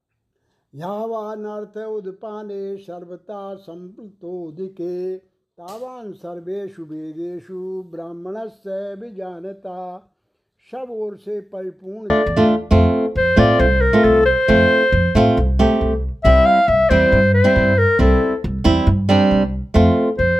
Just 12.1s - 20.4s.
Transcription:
12.10 12.21 A3 medium
12.10 12.21 D4 medium
12.10 12.21 F4 medium
12.10 12.48 D5 medium
12.26 12.40 E2 medium
12.36 12.54 A3 medium
12.36 12.54 D4 medium
12.36 12.54 F4 medium
12.71 12.84 F2 medium
12.71 13.04 A3 medium
12.71 13.04 C4 medium
12.71 13.04 F4 medium
13.16 13.29 F2 medium
13.16 13.41 C5 medium
13.36 13.51 A2 medium
13.36 13.65 A3 medium
13.36 13.65 C4 medium
13.36 13.65 F4 medium
13.36 13.62 D5 medium
13.59 13.86 C2 medium
13.59 13.83 C5 medium
13.81 14.06 A#4 medium
13.93 14.21 A3 medium
13.93 14.21 C4 medium
13.93 14.21 F4 medium
14.04 14.31 C2 medium
14.04 14.25 A4 medium
14.26 15.54 C5 loud
14.48 14.62 F2 medium
14.48 14.81 A3 medium
14.48 14.81 C4 medium
14.48 14.81 F4 medium
14.92 15.06 F2 medium
15.15 15.28 A2 medium
15.15 15.37 A3 medium
15.15 15.37 C4 medium
15.15 15.37 F4 loud
15.37 15.63 C2 medium
15.59 15.92 A3 medium
15.59 15.92 C4 medium
15.59 15.92 G4 medium
15.81 16.07 C2 medium
16.24 16.38 C2 medium
16.24 16.58 G3 medium
16.24 16.58 C4 medium
16.24 16.58 E4 medium
16.24 16.47 E5 loud
16.46 16.70 F5 loud
16.68 16.81 C2 medium
16.68 16.91 E5 medium
16.90 17.03 E2 medium
16.90 17.18 G3 medium
16.90 17.18 C4 medium
16.90 17.18 E4 medium
16.90 17.33 C5 loud
17.12 17.39 G2 medium
17.34 17.80 C5 medium
17.44 17.72 G3 medium
17.44 17.72 C4 medium
17.44 17.72 E4 medium
17.56 17.82 G2 medium
17.79 18.00 A#4 medium
17.99 18.12 C2 medium
17.99 18.32 G3 medium
17.99 18.33 C4 medium
17.99 18.33 E4 medium
17.99 18.41 A4 medium
18.44 18.57 C2 medium
18.64 18.78 E2 medium
18.64 18.87 G3 medium
18.64 18.87 C4 medium
18.64 18.87 E4 medium
18.87 19.13 G2 medium
19.09 19.42 G3 medium
19.09 19.42 C4 medium
19.09 19.42 D4 medium
19.31 19.57 C2 medium
19.74 19.88 F2 medium
19.74 20.07 A3 medium
19.74 20.07 C4 medium
19.74 20.08 F4 medium
20.18 20.32 F2 medium
20.18 20.39 C5 medium

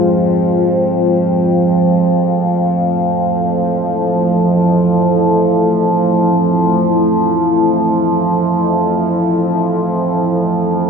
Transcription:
0.00 10.89 F2 medium
0.00 10.89 F3 medium
0.00 1.47 G#3 medium
0.00 1.46 F4 medium
0.00 10.89 C5 medium
1.46 10.46 A3 medium
2.55 10.45 E4 medium
10.46 10.89 G#3 medium

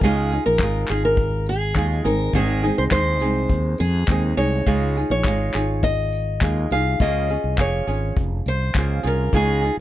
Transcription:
0.01 0.38 C#2 loud
0.01 0.32 C#3 medium
0.01 0.32 G#3 medium
0.01 0.32 D#4 medium
0.01 0.32 F4 medium
0.01 0.45 G#4 medium
0.01 0.31 G#4 medium
0.01 kick loud
0.30 0.60 D#4 soft
0.30 0.61 F4 medium
0.30 0.60 G#4 soft
0.30 tambourine medium
0.46 0.58 A#1 medium
0.46 0.90 A#4 medium
0.59 0.83 G#1 medium
0.59 0.89 G#3 medium
0.59 0.90 D#4 medium
0.59 0.90 F4 medium
0.59 0.89 G#4 medium
0.59 kick medium
0.59 clap loud
0.88 1.72 G#1 medium
0.88 1.76 D#4 soft
0.88 1.75 F4 soft
0.88 1.77 G#4 medium
0.88 1.03 G#4 medium
0.88 clap medium
0.88 tambourine medium
1.05 1.49 A#4 medium
1.17 kick loud
1.46 2.05 G#4 medium
1.46 tambourine medium
1.75 2.00 D#2 loud
1.75 2.05 G#3 medium
1.75 2.05 D#4 medium
1.75 2.05 F4 medium
1.75 2.03 G#4 medium
1.75 kick loud
1.75 clap loud
2.04 2.29 G#1 loud
2.04 2.34 G#3 soft
2.04 2.34 C4 soft
2.04 2.33 D#4 soft
2.04 2.34 G#4 medium
2.04 2.35 A#4 medium
2.04 tambourine medium
2.33 2.70 G#1 loud
2.33 2.63 G#2 medium
2.33 2.63 D#3 medium
2.33 2.64 G#3 medium
2.33 2.63 C4 medium
2.33 2.63 D#4 medium
2.33 2.75 G#4 medium
2.33 2.62 G#4 medium
2.33 kick loud
2.63 2.90 G#3 soft
2.63 2.90 C4 soft
2.63 2.92 D#4 soft
2.63 2.92 G#4 medium
2.63 tambourine medium
2.78 2.90 C2 medium
2.78 2.83 C5 medium
2.91 3.22 D#2 medium
2.91 3.21 G#3 medium
2.91 3.21 C4 medium
2.91 3.21 D#4 medium
2.91 3.20 G#4 medium
2.91 3.80 C5 medium
2.91 kick loud
2.91 clap loud
3.20 3.45 C2 medium
3.20 4.08 G#3 soft
3.20 4.08 C4 soft
3.20 4.10 D#4 soft
3.20 4.11 G#4 medium
3.20 tambourine medium
3.49 3.74 D#2 medium
3.49 kick loud
3.78 4.04 F2 medium
3.78 4.37 G#4 medium
3.78 tambourine medium
4.08 4.32 D#2 medium
4.08 4.38 G#3 medium
4.08 4.37 C4 medium
4.08 4.36 D#4 medium
4.08 4.36 G#4 medium
4.08 kick loud
4.08 clap loud
4.37 4.61 C2 medium
4.37 4.65 G#3 soft
4.37 4.67 C4 soft
4.37 4.66 D#4 soft
4.37 4.67 G#4 soft
4.37 5.10 C#5 medium
4.37 tambourine medium
4.66 5.03 C#2 medium
4.66 4.96 C#3 medium
4.66 4.96 G#3 medium
4.66 4.96 D#4 medium
4.66 4.96 F4 medium
4.66 4.96 G#4 medium
4.66 kick loud
4.96 5.24 D#4 soft
4.96 5.25 F4 soft
4.96 5.25 G#4 medium
4.96 tambourine medium
5.10 5.22 A#1 medium
5.10 5.83 C#5 loud
5.24 5.49 G#1 medium
5.24 5.54 G#3 medium
5.24 5.54 D#4 medium
5.24 5.55 F4 medium
5.24 5.53 G#4 medium
5.24 kick loud
5.24 clap loud
5.54 6.38 G#1 medium
5.54 6.41 D#4 soft
5.54 6.42 F4 medium
5.54 6.43 G#4 medium
5.54 clap medium
5.54 tambourine medium
5.83 6.72 D#5 medium
5.83 kick loud
6.13 tambourine medium
6.41 6.65 D#2 medium
6.41 6.71 G#3 medium
6.41 6.71 D#4 medium
6.41 6.71 F4 medium
6.41 6.71 G#4 medium
6.41 kick loud
6.41 clap loud
6.71 6.95 C2 medium
6.71 7.01 D#4 soft
6.71 6.99 F4 soft
6.71 7.00 G#4 medium
6.71 7.01 F5 medium
6.71 tambourine medium
7.00 7.36 C#2 loud
7.00 7.29 C#3 medium
7.00 7.29 A#3 medium
7.00 7.29 C#4 medium
7.00 7.29 F4 medium
7.00 7.29 G#4 medium
7.00 7.60 D#5 loud
7.00 kick loud
7.29 7.57 C#4 soft
7.29 7.57 F4 soft
7.29 7.58 G#4 medium
7.29 tambourine medium
7.44 7.56 C2 medium
7.58 7.82 F1 medium
7.58 7.87 A#3 medium
7.58 7.87 C#4 medium
7.58 7.87 F4 medium
7.58 7.86 G#4 medium
7.58 8.13 C#5 medium
7.58 kick loud
7.58 clap loud
7.87 8.11 G#1 medium
7.87 8.76 C#4 soft
7.87 8.76 F4 medium
7.87 8.77 G#4 medium
7.87 tambourine medium
8.16 8.40 F1 medium
8.16 kick loud
8.46 8.70 C2 medium
8.46 9.07 C5 loud
8.46 tambourine medium
8.75 8.99 C#2 medium
8.75 9.04 A#3 medium
8.75 9.05 C#4 medium
8.75 9.03 F4 medium
8.75 9.02 G#4 medium
8.75 kick loud
8.75 clap loud
9.03 9.28 C2 medium
9.03 9.34 C#4 soft
9.03 9.33 F4 medium
9.03 9.33 G#4 soft
9.03 9.33 A#4 medium
9.03 tambourine medium
9.33 9.69 C#2 loud
9.33 9.62 C#3 medium
9.33 9.62 G#3 medium
9.33 9.63 D#4 medium
9.33 9.62 F4 medium
9.33 9.60 G#4 medium
9.33 9.75 G#4 medium
9.33 kick loud
9.61 9.80 D#4 soft
9.61 9.80 F4 medium
9.61 9.80 G#4 medium
9.61 tambourine medium
9.77 9.80 A#1 medium

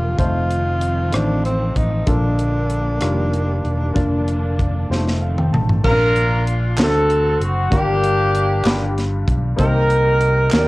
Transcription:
0.00 0.16 E1 medium
0.00 0.20 A#2 soft
0.00 0.16 D3 medium
0.00 5.80 F3 medium
0.00 0.16 G3 medium
0.00 0.21 G3 medium
0.00 0.17 A#3 medium
0.00 0.21 D4 medium
0.00 0.18 F4 medium
0.00 0.21 A#4 medium
0.17 1.09 F1 medium
0.17 2.05 D#3 medium
0.17 0.82 A3 medium
0.17 2.06 C4 medium
0.17 0.83 D#4 medium
0.17 0.83 F4 medium
0.17 1.16 F4 medium
0.17 0.83 C5 medium
0.17 kick medium
0.17 closed hi-hat medium
0.50 closed hi-hat soft
0.81 closed hi-hat medium
1.12 1.72 A1 medium
1.12 1.77 D#3 soft
1.12 1.77 A3 medium
1.12 1.45 D4 medium
1.12 1.77 F4 soft
1.12 1.78 C5 medium
1.12 cross-stick medium
1.12 closed hi-hat medium
1.45 1.78 C4 medium
1.45 cross-stick soft
1.45 closed hi-hat soft
1.76 2.05 A1 medium
1.76 2.09 D#4 medium
1.76 kick medium
1.76 closed hi-hat soft
2.07 2.98 A#1 medium
2.07 2.98 A#2 soft
2.07 3.01 D3 medium
2.07 3.94 A#3 medium
2.07 2.71 D4 medium
2.07 5.22 D4 medium
2.07 2.72 F4 medium
2.07 2.71 A4 medium
2.07 2.72 A#4 medium
2.07 kick medium
2.07 closed hi-hat medium
2.39 closed hi-hat soft
2.70 closed hi-hat medium
3.00 3.61 F1 medium
3.00 3.65 D#3 medium
3.00 3.96 D#3 medium
3.00 3.65 G3 medium
3.00 3.95 G3 medium
3.00 3.66 F4 medium
3.00 3.66 A#4 medium
3.00 cross-stick medium
3.00 closed hi-hat medium
3.34 closed hi-hat soft
3.65 3.94 E1 medium
3.65 closed hi-hat soft
3.94 4.86 F1 medium
3.94 4.59 A#3 medium
3.94 4.59 D4 medium
3.94 4.59 F4 medium
3.94 4.60 D5 medium
3.94 kick medium
3.94 closed hi-hat medium
3.98 4.90 D3 medium
3.98 4.90 A#3 medium
3.98 4.90 D4 medium
4.28 closed hi-hat soft
4.59 kick medium
4.59 closed hi-hat medium
4.89 5.49 F1 medium
4.89 5.54 D#3 medium
4.89 5.83 D#3 medium
4.89 4.96 G3 soft
4.89 5.83 A3 medium
4.89 5.84 C4 medium
4.89 5.54 F4 medium
4.89 5.55 C5 medium
4.89 snare soft
4.96 5.57 A3 medium
5.07 snare soft
5.20 5.36 F5 medium
5.38 5.52 G5 medium
5.38 mid tom medium
5.53 5.82 A1 medium
5.53 5.82 A5 medium
5.53 mid tom medium
5.69 floor tom medium
5.84 6.74 A#1 medium
5.84 6.74 A#2 soft
5.84 6.48 A#3 medium
5.84 5.91 C4 medium
5.84 6.74 D4 medium
5.84 6.48 F4 medium
5.84 6.75 F4 medium
5.84 6.43 A#4 loud
5.84 6.48 A#4 medium
5.84 kick loud
5.84 crash medium
5.91 6.51 D4 medium
6.16 closed hi-hat medium
6.47 closed hi-hat medium
6.77 7.36 D2 medium
6.77 7.68 D3 medium
6.77 7.41 A3 medium
6.77 7.69 C4 medium
6.77 7.42 D4 medium
6.77 7.42 F#4 soft
6.77 7.43 F#4 medium
6.77 7.42 C5 medium
6.77 snare loud
6.77 clap medium
6.77 closed hi-hat medium
6.83 7.39 A4 medium
7.10 closed hi-hat soft
7.40 7.69 F#1 medium
7.40 7.74 F#4 medium
7.40 closed hi-hat medium
7.70 8.61 G1 loud
7.70 8.61 G2 medium
7.70 8.34 G3 medium
7.70 8.35 D4 medium
7.70 8.35 F4 medium
7.70 8.36 A#4 medium
7.70 kick loud
7.70 closed hi-hat medium
7.75 8.94 A#3 medium
7.75 8.94 D4 medium
7.75 8.98 G4 medium
8.04 closed hi-hat medium
8.35 closed hi-hat medium
8.65 9.24 G1 medium
8.65 9.55 G2 medium
8.65 9.29 G3 medium
8.65 9.29 D4 medium
8.65 9.29 F4 medium
8.65 9.29 B5 medium
8.65 snare loud
8.65 clap medium
8.65 closed hi-hat medium
8.98 snare soft
8.98 closed hi-hat soft
9.28 9.56 B1 medium
9.28 kick medium
9.28 closed hi-hat medium
9.57 10.48 C2 loud
9.57 10.47 C3 medium
9.57 10.21 A#3 medium
9.57 10.21 D#4 medium
9.57 10.49 D#4 medium
9.57 10.22 G4 medium
9.57 10.49 G4 medium
9.57 10.49 A#4 medium
9.57 10.22 C5 medium
9.57 kick loud
9.57 closed hi-hat medium
9.90 closed hi-hat soft
10.21 closed hi-hat medium
10.51 10.67 D#2 medium
10.51 10.67 A#3 medium
10.51 10.67 D#4 medium
10.51 10.67 G4 soft
10.51 10.67 G4 medium
10.51 10.67 A#4 medium
10.51 10.59 C#5 medium
10.51 snare loud
10.51 clap medium
10.51 closed hi-hat medium
10.60 10.67 D5 medium

